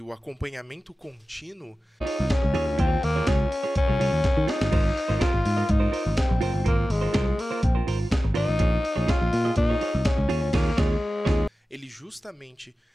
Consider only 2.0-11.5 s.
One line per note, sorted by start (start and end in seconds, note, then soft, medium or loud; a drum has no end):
2.00 2.34 D#4 loud
2.05 2.25 F4 medium
2.05 2.19 G#4 medium
2.05 2.17 C#5 medium
2.05 open hi-hat medium
2.19 2.28 C2 loud
2.19 muted clean electric guitar stroke soft
2.29 2.81 C#4 loud
2.29 muted clean electric guitar stroke soft
2.29 kick loud
2.29 snare loud
2.29 closed hi-hat medium
2.42 2.55 C#2 medium
2.42 muted clean electric guitar stroke medium
2.54 2.68 D#2 loud
2.54 2.74 F4 medium
2.54 2.67 G#4 loud
2.54 2.66 C#5 loud
2.54 open hi-hat medium
2.67 2.76 D2 loud
2.67 muted clean electric guitar stroke soft
2.78 2.96 D#2 loud
2.78 3.06 C4 loud
2.78 2.99 F4 loud
2.78 2.91 G#4 medium
2.78 2.91 C#5 loud
2.78 kick loud
2.78 closed hi-hat medium
2.92 muted clean electric guitar stroke soft
3.03 3.20 D#2 medium
3.03 3.30 A#3 loud
3.03 muted clean electric guitar stroke soft
3.03 open hi-hat medium
3.16 3.26 F4 medium
3.16 3.27 G#4 medium
3.16 3.28 C#5 medium
3.27 3.44 C#2 medium
3.27 3.76 C#4 loud
3.27 3.47 F4 loud
3.27 3.40 G#4 medium
3.27 3.39 C#5 loud
3.27 kick loud
3.27 snare loud
3.27 closed hi-hat medium
3.40 muted clean electric guitar stroke soft
3.51 muted clean electric guitar stroke soft
3.51 open hi-hat medium
3.63 3.75 F4 medium
3.63 3.75 G#4 medium
3.63 3.75 C#5 medium
3.75 4.52 C#4 loud
3.75 muted clean electric guitar stroke soft
3.75 kick loud
3.75 closed hi-hat medium
3.88 3.97 C2 medium
3.88 3.98 F4 medium
3.88 3.99 G#4 medium
3.88 4.00 C#5 medium
4.00 4.09 C2 loud
4.00 4.19 F4 medium
4.00 4.13 G#4 medium
4.00 4.12 C#5 loud
4.00 open hi-hat medium
4.13 4.21 D#2 medium
4.13 muted clean electric guitar stroke soft
4.24 muted clean electric guitar stroke medium
4.24 kick loud
4.24 snare medium
4.24 closed hi-hat medium
4.37 4.45 D#3 loud
4.37 muted clean electric guitar stroke medium
4.47 5.23 D#4 loud
4.47 4.67 F4 medium
4.47 4.60 G#4 medium
4.47 4.59 C#5 medium
4.47 snare loud
4.47 open hi-hat medium
4.60 4.69 G1 medium
4.60 muted clean electric guitar stroke medium
4.60 snare loud
4.71 4.89 G#1 loud
4.71 4.91 F4 loud
4.71 4.85 A#4 loud
4.71 4.83 C5 loud
4.71 kick loud
4.71 crash medium
4.85 muted clean electric guitar stroke soft
4.96 muted clean electric guitar stroke soft
4.96 open hi-hat medium
5.08 5.17 G#1 medium
5.08 5.18 F4 medium
5.08 5.19 A#4 medium
5.08 5.20 C5 medium
5.19 5.40 F4 medium
5.19 5.72 F4 loud
5.19 5.33 A#4 medium
5.19 5.32 C5 loud
5.19 kick loud
5.19 snare loud
5.19 closed hi-hat medium
5.33 5.42 G#1 loud
5.33 muted clean electric guitar stroke medium
5.45 5.62 G#2 loud
5.45 muted clean electric guitar stroke soft
5.45 open hi-hat medium
5.57 5.67 F4 medium
5.57 5.68 A#4 medium
5.57 5.69 D#5 medium
5.69 5.86 G#2 loud
5.69 6.20 D#4 loud
5.69 muted clean electric guitar stroke soft
5.69 kick loud
5.69 closed hi-hat medium
5.80 5.90 F4 medium
5.80 5.91 A#4 medium
5.80 5.92 C5 medium
5.91 6.12 F4 medium
5.91 6.05 A#4 medium
5.91 6.04 C5 medium
5.91 open hi-hat medium
6.05 6.14 G#1 loud
6.05 muted clean electric guitar stroke medium
6.16 6.66 C4 medium
6.16 muted clean electric guitar stroke soft
6.16 kick loud
6.16 snare loud
6.16 closed hi-hat medium
6.29 6.39 A#1 loud
6.29 muted clean electric guitar stroke soft
6.41 6.50 F#1 loud
6.41 6.61 F4 loud
6.41 6.54 A#4 medium
6.41 6.53 C5 loud
6.41 open hi-hat medium
6.54 6.62 G1 loud
6.54 muted clean electric guitar stroke soft
6.64 6.83 G#1 loud
6.64 6.92 A#3 loud
6.64 6.85 F4 medium
6.64 6.77 A#4 loud
6.64 6.76 C5 loud
6.64 kick loud
6.64 closed hi-hat medium
6.77 muted clean electric guitar stroke soft
6.89 7.07 G#1 loud
6.89 7.42 G#3 loud
6.89 muted clean electric guitar stroke soft
6.89 open hi-hat medium
7.01 7.12 F4 soft
7.01 7.13 A#4 medium
7.01 7.13 C5 medium
7.13 7.31 C2 loud
7.13 7.33 F4 medium
7.13 7.27 A#4 medium
7.13 7.26 C5 loud
7.13 kick loud
7.13 snare loud
7.13 closed hi-hat medium
7.27 muted clean electric guitar stroke soft
7.38 7.64 A#3 loud
7.38 muted clean electric guitar stroke medium
7.38 open hi-hat medium
7.51 7.61 F4 medium
7.51 7.62 A#4 medium
7.51 7.63 C5 medium
7.62 7.80 A#1 loud
7.62 7.86 C4 medium
7.62 muted clean electric guitar stroke soft
7.62 kick loud
7.62 closed hi-hat medium
7.75 7.86 F4 soft
7.75 7.87 A#4 medium
7.75 7.87 C5 medium
7.87 8.04 G#1 medium
7.87 8.07 F4 medium
7.87 8.00 A#4 loud
7.87 7.99 C5 medium
7.87 open hi-hat medium
8.00 muted clean electric guitar stroke soft
8.11 muted clean electric guitar stroke soft
8.11 kick loud
8.11 snare loud
8.11 closed hi-hat medium
8.24 8.32 G#1 medium
8.24 muted clean electric guitar stroke soft
8.34 8.45 G#1 loud
8.34 9.11 D#4 loud
8.34 8.54 F4 medium
8.34 8.49 A#4 loud
8.34 8.47 C5 loud
8.34 open hi-hat medium
8.48 8.57 A1 medium
8.48 muted clean electric guitar stroke medium
8.59 8.77 A#1 loud
8.59 8.79 F4 medium
8.59 8.72 G#4 loud
8.59 8.71 C#5 loud
8.59 kick loud
8.59 closed hi-hat medium
8.82 muted clean electric guitar stroke soft
8.82 open hi-hat medium
8.96 9.05 A#1 medium
8.96 9.06 F4 medium
8.96 9.07 G#4 medium
8.96 9.07 C#5 medium
9.07 9.27 F4 medium
9.07 9.56 F4 loud
9.07 9.20 G#4 loud
9.07 9.19 C#5 medium
9.07 kick loud
9.07 snare loud
9.07 closed hi-hat medium
9.21 9.29 A#1 medium
9.21 muted clean electric guitar stroke soft
9.33 9.50 A#2 loud
9.33 muted clean electric guitar stroke soft
9.33 open hi-hat medium
9.45 9.55 F4 medium
9.45 9.56 G#4 medium
9.45 9.57 D#5 medium
9.56 9.73 A#2 loud
9.56 10.08 D#4 loud
9.56 muted clean electric guitar stroke soft
9.56 kick loud
9.56 closed hi-hat medium
9.70 9.80 F4 medium
9.70 9.81 G#4 medium
9.70 9.81 C#5 medium
9.81 10.01 F4 medium
9.81 9.94 G#4 loud
9.81 9.93 C#5 loud
9.81 open hi-hat medium
9.94 10.02 C2 loud
9.94 muted clean electric guitar stroke soft
10.05 10.56 C#4 loud
10.05 muted clean electric guitar stroke soft
10.05 kick loud
10.05 snare loud
10.05 closed hi-hat medium
10.17 10.26 C#2 loud
10.17 muted clean electric guitar stroke soft
10.29 10.42 D#2 loud
10.29 10.49 F4 loud
10.29 10.41 G#4 loud
10.29 10.40 C#5 loud
10.29 open hi-hat medium
10.41 10.50 D2 loud
10.41 muted clean electric guitar stroke medium
10.53 10.70 D#2 loud
10.53 10.80 A#3 loud
10.53 10.70 F4 loud
10.53 10.70 G#4 loud
10.53 10.71 C#5 loud
10.53 kick loud
10.53 snare loud
10.53 crash medium
10.77 10.95 D#2 loud
10.77 11.48 G#3 loud
10.77 10.95 F4 medium
10.77 10.94 G#4 loud
10.77 10.94 C#5 loud
10.77 kick loud
10.77 snare loud
11.25 11.43 D#2 loud
11.25 11.43 F4 loud
11.25 11.43 G#4 loud
11.25 11.42 C#5 medium
11.25 kick loud
11.25 snare loud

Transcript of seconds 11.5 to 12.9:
ele justamente